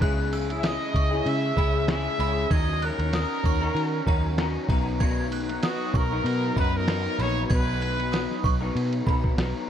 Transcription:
0.00 C#2 C#3 G#3 C#4 E4 G#4 F#6, kick, ride
0.33 E6, ride
0.49 C#4 E4 G#4, ride
0.60 E5, ride
0.64 D#5 D#6, snare
0.94 C#2 C#6, kick, ride
1.11 C#4 E4 G#4
1.26 C#3 E5, ride
1.57 C#2 G#3 C#4 E4 G#4 B5, kick, ride
1.88 G#3 C#4 E4 G#4 E5, snare, ride
2.19 C#2 G#3 C#4 E4 G#4 B5, ride
2.50 D#2 D#3 F#3 C#4 D#4 F#4 A#4 D#5 G#6, kick, ride
2.82 A#4 F#6, ride
2.98 D#2 C#4 D#4 A#4, ride
3.13 D#6, snare, ride
3.44 D#2 C#6, kick, ride
3.61 C#4 D#4 A#4
3.75 D#3, ride
4.06 D#2 F#3 C#4 D#4 A#4 A#5, kick, ride
4.38 F#3 C#4 D#4 A#4, snare, ride
4.69 B1 F#3 B3 D#4 A#4 A#5, kick, ride
5.00 B2 D#3 F#3 B3 D#4 A#4 G#6, kick, ride
5.32 F#6, ride
5.48 F#3 B3 D#4 A#4, ride
5.63 F#4 D#6, snare, ride
5.94 B1 A#4 C#6, kick, ride
6.11 F#3 B3 D#4 A#4
6.25 B2, ride
6.56 F#2 F#3 B3 D#4 A#4 B4 B5, kick, ride
6.77 A#4
6.87 F#3 B3 D#4 A#4, snare, ride
7.19 A#1 F#3 B3 D#4 A#4 C#5 B5, ride
7.46 C#5 G#6
7.50 B1 B2 D#3 F#3 B3 D#4 B4, kick, ride
7.81 F#6, ride
7.99 F#3 B3 D#4, ride
8.12 D#6, snare, ride
8.31 snare
8.44 B1 C#6, kick, ride
8.61 F#3 B3 D#4 A#4
8.75 B2, ride
8.93 ride
9.06 B2 F#3 B3 D#4 A#4 B5, kick, ride
9.24 kick
9.37 B1 F#3 B3 D#4 A#4, snare, ride

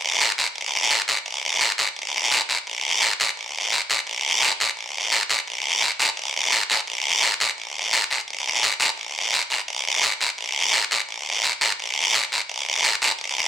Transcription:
0.21 short guiro
0.38 short guiro
0.56 long guiro
0.91 short guiro
1.08 short guiro
1.26 long guiro
1.61 short guiro
1.78 short guiro
1.96 long guiro
2.31 short guiro
2.49 short guiro
2.67 long guiro
3.02 short guiro
3.20 short guiro
3.37 long guiro
3.72 short guiro
3.90 short guiro
4.07 long guiro
4.42 short guiro
4.60 short guiro
4.77 long guiro
5.12 short guiro
5.30 short guiro
5.47 long guiro
5.82 short guiro
6.00 short guiro
6.17 long guiro
6.52 short guiro
6.70 short guiro
6.87 long guiro
7.23 short guiro
7.40 short guiro
7.58 long guiro
7.93 short guiro
8.10 short guiro
8.28 long guiro
8.63 short guiro
8.80 short guiro
8.98 long guiro
9.33 short guiro
9.50 short guiro
9.68 long guiro
10.03 short guiro
10.21 short guiro
10.38 long guiro
10.73 short guiro
10.91 short guiro
11.09 long guiro
11.44 short guiro
11.61 short guiro
11.80 long guiro
12.14 short guiro
12.32 short guiro
12.49 long guiro
12.84 short guiro
13.02 short guiro
13.19 long guiro

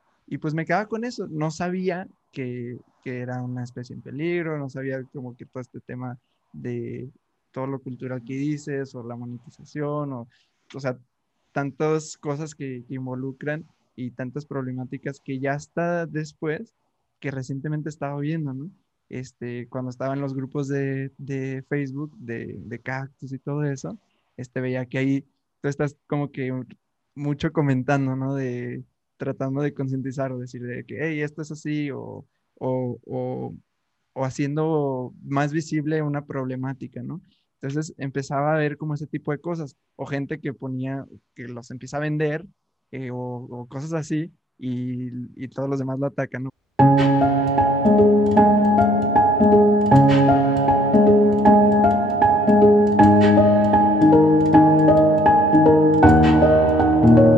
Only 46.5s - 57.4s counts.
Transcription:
46.79 C#3 G#5
47.21 F5
47.58 G#5
47.85 G#3
47.98 G#4
48.36 G#3 G#5
48.78 F5
49.16 G#5
49.40 G#3
49.52 G#4
49.91 C#3 G#5
50.28 F5
50.68 G#5
50.93 G#3
51.07 G#4
51.45 G#3 G#5
51.84 F5
52.22 G#5
52.47 G#3
52.62 G#4
52.99 G#2 G#5
53.37 D#5
53.73 G#5
54.01 D#3
54.12 A#4
54.53 D#3 G#5
54.88 D#5
55.26 G#5
55.53 D#3
55.66 A#4
56.03 D#2 F#5
56.42 D#5
56.79 F#5
57.03 A#2
57.17 C#5

